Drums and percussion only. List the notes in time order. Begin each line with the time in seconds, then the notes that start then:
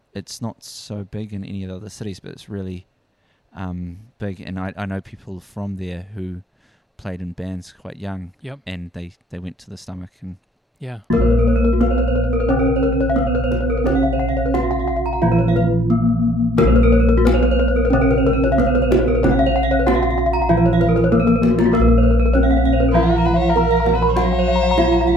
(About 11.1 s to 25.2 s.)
11.13 kendang low
11.81 kendang high
11.99 kendang slap
12.84 kendang low
13.01 kendang slap
13.19 kendang low
13.36 kendang slap
13.52 kendang high, kendang low
13.87 kendang high, kendang low
14.55 kendang high
14.71 kendang slap
15.39 kendang slap
15.56 kendang low
16.58 kendang high, kendang low
17.27 kendang high
18.10 kendang slap
18.27 kendang low
18.44 kendang slap
18.60 kendang low
18.76 kendang slap
18.92 kendang high, kendang low
19.24 kendang high, kendang low
19.40 kendang slap
19.88 kendang high
20.35 kendang slap
20.66 kendang slap
20.81 kendang low
20.97 kendang slap
21.13 kendang low
21.28 kendang low
21.43 kendang high
21.59 kendang high
21.75 kendang low
22.35 kendang high
22.65 kendang low
22.80 kendang slap
23.25 kendang low
23.56 kendang slap
23.71 kendang slap
23.86 kendang high
24.02 kendang slap
24.17 kendang high, kendang low
24.78 kendang high
25.08 kendang slap, kendang low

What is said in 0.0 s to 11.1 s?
It's not so big in any of the other cities, but it's really um, big. And I, I know people from there who played in bands quite young, Yep. and they, they went to the stomach, and Yeah.